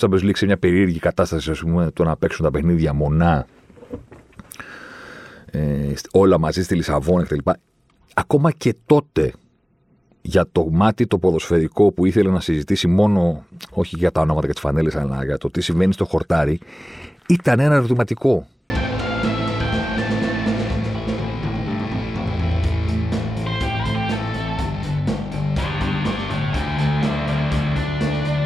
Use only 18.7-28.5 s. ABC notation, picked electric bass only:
X:1
M:4/4
L:1/8
Q:1/4=123
K:Am
V:1 name="Picked electric bass" clef=bass
A,,, A,,, A,,, A,,, A,,, A,,, A,,, A,,, | A,,, A,,, A,,, A,,, G,, A,,, A,,, A,,, | A,,, A,,, A,,,2 A,,, A,,, A,,, A,,, | G,,, G,,, G,,, G,,, G,,, G,, G,,, G,,, |
D,, D,, D,,2 D,, D,, D,, D,, |]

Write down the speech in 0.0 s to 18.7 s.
Champions League σε μια περίεργη κατάσταση, ας πούμε, το να παίξουν τα παιχνίδια μονά, ε, όλα μαζί στη Λισαβόνα κτλ. Ακόμα και τότε για το μάτι το ποδοσφαιρικό που ήθελε να συζητήσει μόνο, όχι για τα ονόματα και τις φανέλες, αλλά για το τι συμβαίνει στο χορτάρι, ήταν ένα ερωτηματικό.